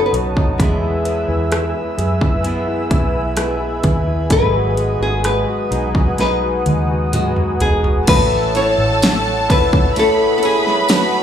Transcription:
0.00 0.56 B2 medium
0.00 0.55 F#3 medium
0.00 0.59 F#3 soft
0.00 0.60 C#4 soft
0.00 0.36 D#4 soft
0.00 0.60 D#4 medium
0.00 0.13 F#4 soft
0.00 0.63 B4 medium
0.00 0.56 C#5 medium
0.00 0.57 F#5 medium
0.00 0.58 A5 medium
0.00 0.57 D#6 medium
0.06 0.14 B4 medium
0.13 0.56 B1 medium
0.13 0.58 F#4 soft
0.13 closed hi-hat medium
0.36 0.59 D#4 soft
0.36 kick medium
0.58 1.25 E2 medium
0.58 2.44 E3 medium
0.58 4.26 G#3 soft
0.58 2.42 G#3 medium
0.58 2.44 B3 medium
0.58 8.04 B4 medium
0.58 4.27 E5 medium
0.58 8.04 G#5 medium
0.58 4.27 E6 medium
0.58 kick medium
0.58 closed hi-hat medium
0.62 2.45 E4 medium
0.62 2.46 G#4 medium
0.82 1.27 E4 soft
1.05 1.49 B4 soft
1.05 closed hi-hat medium
1.28 1.72 E2 medium
1.28 1.73 E4 soft
1.51 2.88 B4 soft
1.51 cross-stick medium
1.51 closed hi-hat medium
1.74 2.19 E4 soft
1.98 2.87 F#2 medium
1.98 3.79 G#4 soft
1.98 closed hi-hat medium
2.21 2.66 E4 soft
2.21 kick medium
2.43 3.35 G#3 medium
2.43 4.26 B3 soft
2.43 3.37 B3 medium
2.43 3.37 E4 medium
2.43 3.39 G#4 medium
2.43 closed hi-hat medium
2.67 3.13 E4 soft
2.90 3.80 B1 medium
2.90 3.36 B4 medium
2.90 kick medium
2.90 closed hi-hat medium
3.14 3.59 E4 soft
3.36 4.30 G#3 medium
3.36 4.31 B3 medium
3.36 4.31 E4 medium
3.36 4.32 G#4 medium
3.36 4.28 B4 soft
3.36 cross-stick medium
3.36 closed hi-hat medium
3.60 4.05 E4 soft
3.83 4.27 D#2 medium
3.83 4.29 G#4 soft
3.83 kick medium
3.83 closed hi-hat medium
4.07 4.29 E4 soft
4.29 4.97 G#1 medium
4.29 5.71 G#2 medium
4.29 5.71 D#3 medium
4.29 5.74 F#3 medium
4.29 4.76 G#3 medium
4.29 5.71 B3 medium
4.29 5.71 D#4 medium
4.29 5.69 G#4 medium
4.29 5.02 B4 loud
4.29 8.04 F#5 medium
4.29 8.04 D#6 medium
4.29 kick medium
4.29 closed hi-hat medium
4.53 4.98 F#4 soft
4.77 5.22 G#3 soft
4.77 closed hi-hat soft
4.99 5.44 G#1 medium
4.99 5.45 F#4 soft
4.99 5.25 G#4 medium
5.23 6.65 G#3 soft
5.23 6.15 B4 medium
5.23 cross-stick medium
5.23 closed hi-hat medium
5.46 5.92 F#4 soft
5.71 6.62 B1 medium
5.71 6.16 F#3 soft
5.71 6.17 B3 soft
5.71 6.16 D#4 soft
5.71 6.18 D#4 soft
5.71 6.18 G#4 soft
5.71 closed hi-hat medium
5.94 6.40 F#4 soft
5.94 kick medium
6.17 7.12 F#3 soft
6.17 7.12 B3 medium
6.17 7.59 D#4 medium
6.17 7.13 D#4 medium
6.17 7.14 G#4 medium
6.17 7.58 B4 medium
6.17 snare soft
6.17 closed hi-hat medium
6.42 6.88 F#4 soft
6.66 7.62 D#2 medium
6.66 7.12 G#3 soft
6.66 closed hi-hat medium
6.66 high tom soft
6.89 7.37 F#4 soft
7.12 8.07 F#3 soft
7.12 8.05 G#3 soft
7.12 8.08 B3 soft
7.12 8.08 D#4 soft
7.12 7.62 F#4 medium
7.12 8.09 G#4 soft
7.12 closed hi-hat medium
7.12 mid tom medium
7.36 7.82 F#4 soft
7.36 mid tom medium
7.60 8.05 E1 medium
7.60 8.06 D#4 soft
7.60 8.08 G#4 medium
7.60 closed hi-hat medium
7.60 floor tom medium
7.84 8.07 F#4 soft
7.84 floor tom medium
8.07 8.75 A1 loud
8.07 8.55 A3 medium
8.07 9.00 A3 medium
8.07 8.56 E4 medium
8.07 8.54 F#4 medium
8.07 9.92 A4 medium
8.07 8.56 B4 loud
8.07 11.22 C#5 medium
8.07 8.53 C#5 medium
8.07 11.22 F#5 medium
8.07 9.92 A5 medium
8.07 9.94 E6 loud
8.07 kick loud
8.07 crash medium
8.07 ride medium
8.54 9.47 E4 soft
8.54 9.96 E4 soft
8.54 9.98 F#4 soft
8.54 9.96 C#5 soft
8.54 9.51 C#5 medium
8.54 ride soft
8.78 11.22 A1 medium
9.02 9.95 A3 medium
9.02 snare loud
9.02 ride medium
9.02 tambourine loud
9.48 10.41 E4 medium
9.48 9.98 B4 medium
9.48 kick medium
9.48 ride medium
9.73 kick medium
9.95 10.88 A3 medium
9.95 10.87 A3 medium
9.95 10.88 E4 medium
9.95 10.90 F#4 medium
9.95 10.37 A4 loud
9.95 11.22 B4 medium
9.95 10.90 C#5 medium
9.95 11.22 B5 loud
9.95 11.22 D#6 medium
9.95 ride medium
10.38 10.44 A4 medium
10.43 11.22 E4 medium
10.43 10.91 G#4 medium
10.43 ride medium
10.67 snare soft
10.88 11.22 A3 medium
10.88 11.22 E4 medium
10.88 11.22 F#4 medium
10.88 11.22 C#5 medium
10.88 snare medium
10.88 ride medium
10.88 tambourine medium

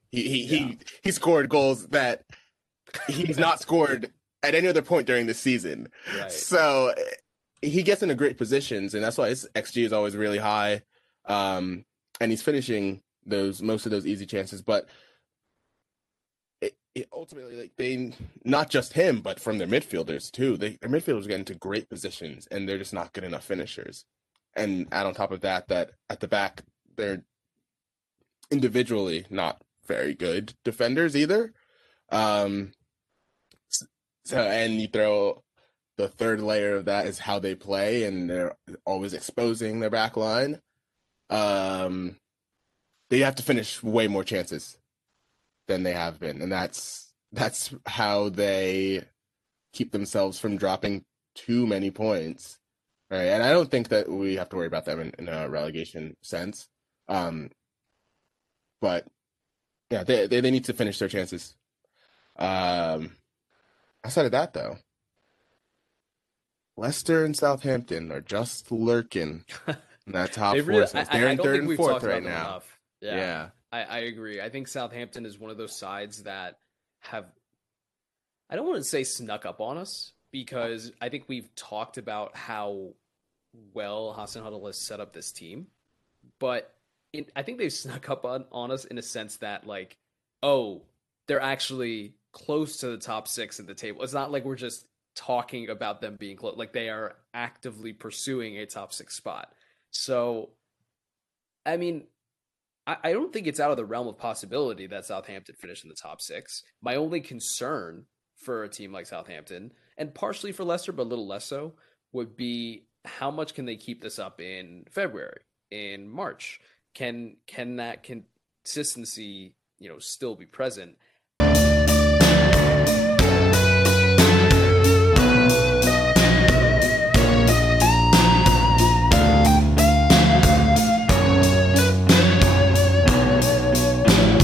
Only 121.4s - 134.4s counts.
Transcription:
121.40 122.16 D2 medium
121.40 121.52 D3 medium
121.40 121.52 A3 medium
121.40 121.52 D4 medium
121.40 121.84 D5 medium
121.55 121.84 D3 medium
121.55 121.84 A3 medium
121.55 closed hi-hat medium
121.87 122.16 D3 medium
121.87 122.17 A3 medium
121.87 123.23 D5 medium
121.87 closed hi-hat medium
122.20 122.50 D2 medium
122.20 122.50 D3 medium
122.20 122.50 A3 medium
122.20 snare loud
122.20 closed hi-hat medium
122.53 122.83 D2 medium
122.53 122.83 D3 medium
122.53 122.83 A3 medium
122.53 kick medium
122.53 closed hi-hat medium
122.86 123.15 D3 medium
122.86 123.16 A3 medium
122.86 closed hi-hat medium
123.18 123.49 F#2 medium
123.18 124.47 F#2 medium
123.18 123.50 C#3 medium
123.18 123.50 F#3 medium
123.18 123.54 A4 medium
123.18 kick loud
123.18 closed hi-hat medium
123.52 123.81 F#2 medium
123.52 123.81 C#3 medium
123.52 123.84 B4 medium
123.52 closed hi-hat medium
123.85 124.14 F#2 medium
123.85 124.14 C#3 medium
123.85 124.16 B4 medium
123.85 closed hi-hat medium
124.18 124.48 F#2 medium
124.18 124.48 C#3 medium
124.18 125.19 A4 medium
124.18 snare medium
124.18 closed hi-hat medium
124.51 125.17 F#2 medium
124.51 124.80 F#2 medium
124.51 124.81 C#3 medium
124.51 kick medium
124.51 closed hi-hat medium
124.84 125.13 F#2 medium
124.84 125.14 C#3 medium
124.84 closed hi-hat medium
125.16 126.11 B1 medium
125.16 125.47 B2 medium
125.16 125.48 F#3 medium
125.16 125.48 B3 medium
125.16 125.85 B4 medium
125.16 kick loud
125.16 closed hi-hat medium
125.49 125.79 B2 medium
125.49 125.79 F#3 medium
125.49 closed hi-hat medium
125.82 126.12 B2 medium
125.82 126.12 F#3 medium
125.82 closed hi-hat medium
125.87 127.17 D#5 medium
126.15 126.46 B1 medium
126.15 126.45 B2 medium
126.15 126.45 F#3 medium
126.15 snare medium
126.15 closed hi-hat medium
126.48 126.79 B1 medium
126.48 126.78 B2 medium
126.48 126.78 F#3 medium
126.48 kick medium
126.48 closed hi-hat medium
126.81 127.11 B2 medium
126.81 127.11 F#3 medium
126.81 closed hi-hat soft
127.14 128.42 A#1 medium
127.14 127.45 A#2 medium
127.14 127.45 F3 medium
127.14 127.46 A#3 medium
127.14 127.49 C#5 medium
127.14 kick medium
127.14 closed hi-hat medium
127.47 127.77 A#2 medium
127.47 127.77 F3 medium
127.47 127.82 D#5 medium
127.47 closed hi-hat medium
127.80 128.10 A#2 medium
127.80 128.10 F3 medium
127.80 129.16 A#5 medium
127.80 closed hi-hat medium
128.12 128.43 A#2 medium
128.12 128.43 F3 medium
128.12 snare loud
128.12 closed hi-hat medium
128.46 129.12 A#1 medium
128.46 128.76 A#2 medium
128.46 128.76 F3 medium
128.46 kick medium
128.46 closed hi-hat medium
128.78 129.09 A#2 medium
128.78 129.09 F3 medium
128.78 closed hi-hat medium
129.11 130.07 D2 medium
129.11 129.42 D3 medium
129.11 129.42 A3 medium
129.11 129.43 D4 medium
129.11 129.46 F5 loud
129.11 kick loud
129.11 closed hi-hat medium
129.44 129.74 D3 medium
129.44 129.74 A3 medium
129.44 129.55 G5 medium
129.44 closed hi-hat medium
129.77 130.07 D3 medium
129.77 130.07 A3 medium
129.77 131.14 F5 medium
129.77 closed hi-hat medium
130.10 130.42 D2 medium
130.10 130.40 D3 medium
130.10 130.40 A3 medium
130.10 snare loud
130.10 closed hi-hat medium
130.43 130.74 D2 medium
130.43 130.73 D3 medium
130.43 130.73 A3 medium
130.43 kick medium
130.43 closed hi-hat medium
130.76 131.06 D3 medium
130.76 131.06 A3 medium
130.76 closed hi-hat medium
131.08 131.40 F#2 medium
131.08 132.38 F#2 medium
131.08 131.40 C#3 medium
131.08 131.41 F#3 medium
131.08 131.78 C#5 loud
131.08 kick loud
131.08 closed hi-hat medium
131.41 131.71 F#2 medium
131.41 131.72 C#3 medium
131.41 closed hi-hat medium
131.74 132.04 F#2 medium
131.74 132.05 C#3 medium
131.74 closed hi-hat medium
131.78 131.87 B4 medium
132.07 132.37 F#2 medium
132.07 132.38 C#3 medium
132.07 snare loud
132.07 closed hi-hat medium
132.13 134.38 C#5 medium
132.40 132.70 F#2 medium
132.40 133.08 F#2 medium
132.40 132.70 C#3 medium
132.40 kick medium
132.40 closed hi-hat medium
132.74 133.04 F#2 medium
132.74 133.04 C#3 medium
132.74 closed hi-hat soft
133.06 134.03 B1 medium
133.06 133.38 B2 medium
133.06 133.38 F#3 medium
133.06 133.39 B3 medium
133.06 kick loud
133.06 closed hi-hat medium
133.39 133.70 B2 medium
133.39 133.70 F#3 medium
133.39 closed hi-hat medium
133.73 134.03 B2 medium
133.73 134.03 F#3 medium
133.73 closed hi-hat medium
134.05 134.38 A1 medium
134.05 134.37 A2 medium
134.05 134.37 E3 medium
134.05 134.37 G3 medium
134.05 snare loud
134.05 closed hi-hat medium
134.39 134.43 A2 medium
134.39 134.43 E3 medium
134.39 kick medium

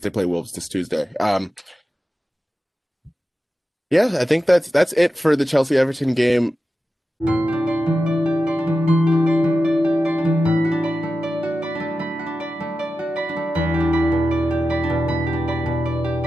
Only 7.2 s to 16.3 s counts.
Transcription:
7.20 10.61 E4 soft
7.27 10.44 A2 soft
7.27 7.66 C6 medium
7.48 8.24 G4 soft
7.53 8.57 D4 soft
7.67 8.05 D5 soft
7.67 8.45 C6 soft
7.86 8.66 E3 soft
8.06 8.46 D5 soft
8.26 9.06 G4 soft
8.47 9.25 D5 soft
8.47 8.86 C6 soft
8.59 9.11 D4 soft
8.67 8.87 E3 soft
8.87 9.43 E3 soft
8.87 9.26 C6 soft
9.07 9.83 G4 soft
9.12 10.17 D4 soft
9.26 9.63 D5 soft
9.26 10.04 C6 soft
9.44 10.24 E3 soft
9.64 10.04 D5 soft
9.85 10.46 G4 soft
10.05 10.82 D5 soft
10.05 10.47 C6 soft
10.18 10.70 D4 soft
10.25 10.47 E3 soft
10.45 13.59 A2 soft
10.45 10.82 B5 medium
10.65 11.42 F#4 soft
10.71 11.74 D4 soft
10.83 11.22 D5 soft
10.83 11.61 B5 soft
11.03 11.79 A3 soft
11.23 11.61 D5 soft
11.43 12.18 F#4 soft
11.62 12.39 D5 soft
11.62 11.99 B5 soft
11.75 12.25 D4 soft
11.80 11.98 A3 soft
11.99 12.59 A3 soft
11.99 12.39 B5 soft
12.19 12.98 F#4 soft
12.26 13.28 D4 soft
12.40 12.78 D5 soft
12.40 13.15 B5 soft
12.60 13.35 A3 soft
12.79 13.15 D5 soft
12.99 13.58 F#4 soft
13.16 13.92 D5 soft
13.16 13.54 B5 soft
13.29 13.79 D4 soft
13.36 13.58 A3 soft
13.55 16.26 E2 soft
13.55 13.92 B5 medium
13.74 14.49 G4 soft
13.80 14.82 D4 soft
13.93 14.30 D5 soft
13.93 14.69 B5 soft
14.12 14.88 B2 soft
14.31 14.69 D5 soft
14.51 15.25 G4 soft
14.70 15.47 D5 soft
14.70 15.07 B5 soft
14.83 15.32 D4 soft
14.90 15.07 B2 soft
15.08 15.65 B2 soft
15.08 15.47 B5 soft
15.26 16.03 G4 soft
15.33 16.26 D4 soft
15.48 15.84 D5 soft
15.48 16.23 B5 soft
15.66 16.26 B2 soft
15.85 16.23 D5 soft
16.04 16.26 G4 soft

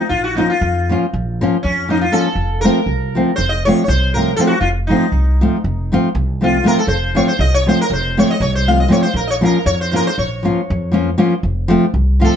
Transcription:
0.09 0.41 A#1 medium
0.09 0.23 F4 medium
0.24 0.36 F#4 medium
0.35 0.51 F3 medium
0.35 0.52 A#3 medium
0.35 0.53 C#4 medium
0.35 0.49 D#4 medium
0.35 0.53 F4 medium
0.50 0.97 F4 medium
0.61 0.92 F2 loud
0.89 1.04 F3 medium
0.89 1.04 A#3 medium
0.89 1.05 C#4 soft
0.89 1.05 F4 medium
1.13 1.44 A#1 medium
1.41 1.56 F3 medium
1.41 1.55 A#3 medium
1.41 1.56 C#4 medium
1.41 1.57 F4 medium
1.63 2.08 F2 medium
1.63 1.87 C#4 medium
1.88 2.04 F3 medium
1.88 2.04 A#3 medium
1.88 2.04 C#4 medium
1.88 2.01 D#4 medium
1.88 2.04 F4 medium
2.01 2.12 F4 medium
2.12 2.27 F3 medium
2.12 2.27 A#3 medium
2.12 2.27 C#4 medium
2.12 2.28 F4 medium
2.12 2.61 A4 medium
2.35 2.66 F1 medium
2.61 2.79 F3 medium
2.61 2.79 A3 medium
2.61 2.79 C4 medium
2.61 3.35 A#4 medium
2.65 2.79 F4 medium
2.86 3.17 C2 medium
3.15 3.30 F3 medium
3.15 3.30 A3 soft
3.15 3.31 C4 medium
3.15 3.31 F4 medium
3.36 3.69 F1 medium
3.36 3.50 C5 medium
3.49 3.65 D#5 medium
3.65 3.82 F3 medium
3.65 3.81 A3 medium
3.65 3.82 C4 medium
3.65 3.82 F4 medium
3.65 3.83 C#5 loud
3.84 3.90 C#5 medium
3.88 4.32 C2 loud
3.88 4.13 C5 medium
4.14 4.30 F3 medium
4.14 4.30 A3 soft
4.14 4.30 C4 soft
4.14 4.30 F4 medium
4.14 4.36 A#4 medium
4.36 4.53 F3 medium
4.36 4.53 A3 medium
4.36 4.53 C4 medium
4.36 4.41 A4 loud
4.41 4.54 F4 medium
4.47 4.60 F#4 medium
4.61 4.92 F1 medium
4.61 4.68 F4 medium
4.87 5.04 F3 medium
4.87 5.05 A3 medium
4.87 5.05 C4 medium
4.87 6.11 D#4 medium
4.91 5.05 F4 medium
5.12 5.43 C2 medium
5.41 5.56 F3 medium
5.41 5.56 A3 medium
5.41 5.56 C4 medium
5.41 5.57 F4 medium
5.64 5.95 F1 medium
5.92 6.07 F3 medium
5.92 6.07 A3 medium
5.92 6.07 C4 medium
5.92 6.08 F4 medium
6.15 6.58 C2 loud
6.41 6.56 F3 medium
6.41 6.56 A3 medium
6.41 6.56 C4 medium
6.41 6.57 F4 medium
6.41 6.67 F4 medium
6.64 6.79 F3 medium
6.64 6.79 A3 medium
6.64 6.80 C4 medium
6.64 6.80 F4 medium
6.64 6.77 A#4 medium
6.78 6.88 A4 medium
6.87 7.18 F1 medium
6.87 7.16 C5 medium
7.15 7.30 F3 medium
7.15 7.30 A3 medium
7.15 7.31 C4 medium
7.15 7.31 F4 medium
7.15 7.27 C#5 medium
7.28 7.40 C5 medium
7.39 7.70 C2 loud
7.39 7.54 D#5 loud
7.54 7.68 C#5 medium
7.66 7.82 F3 medium
7.66 7.82 A3 medium
7.66 7.82 C4 medium
7.66 7.83 F4 medium
7.66 7.80 C5 loud
7.81 7.92 A#4 loud
7.90 8.21 F1 loud
7.90 8.19 C5 medium
8.17 8.33 F3 medium
8.17 8.33 A3 medium
8.17 8.33 C4 medium
8.17 8.33 F4 medium
8.17 8.31 C#5 medium
8.31 8.43 D#5 medium
8.40 8.84 C2 loud
8.40 8.55 C#5 medium
8.55 8.69 C5 medium
8.67 8.82 F3 medium
8.67 8.82 A3 soft
8.67 8.83 C4 medium
8.67 8.83 F4 medium
8.67 8.80 F5 loud
8.80 8.92 D#5 medium
8.88 9.04 F3 medium
8.88 9.05 A3 medium
8.88 9.05 C4 medium
8.88 9.06 F4 medium
8.88 9.02 C#5 loud
9.03 9.15 C5 loud
9.14 9.45 A#1 medium
9.14 9.26 A#4 medium
9.27 9.35 C#5 loud
9.27 9.30 D#5 medium
9.41 9.57 F3 medium
9.41 9.57 A#3 medium
9.41 9.57 C#4 medium
9.41 9.58 F4 medium
9.41 9.66 A#4 medium
9.66 9.97 F2 loud
9.66 9.80 C#5 loud
9.81 9.90 C5 medium
9.91 10.08 F3 medium
9.91 10.08 A#3 medium
9.91 10.09 C#4 medium
9.91 10.09 F4 medium
9.91 9.94 C5 medium
9.96 10.06 A#4 loud
10.07 10.18 C5 loud
10.18 10.49 A#1 medium
10.18 11.38 C#5 medium
10.43 10.59 F3 medium
10.43 10.60 A#3 medium
10.43 10.60 C#4 medium
10.43 10.60 F4 medium
10.70 11.13 F2 loud
10.92 11.08 F3 medium
10.92 11.09 A#3 medium
10.92 11.09 C#4 medium
10.92 11.09 F4 medium
11.18 11.33 F3 medium
11.18 11.33 A#3 medium
11.18 11.33 C#4 medium
11.18 11.33 F4 medium
11.43 11.74 F1 medium
11.68 11.84 F3 loud
11.68 11.85 A3 medium
11.68 11.85 C4 medium
11.68 11.85 F4 loud
11.94 12.25 C2 medium
12.20 12.35 F3 medium
12.20 12.36 A3 medium
12.20 12.36 C4 medium
12.20 12.36 F4 medium
12.24 12.35 A4 medium

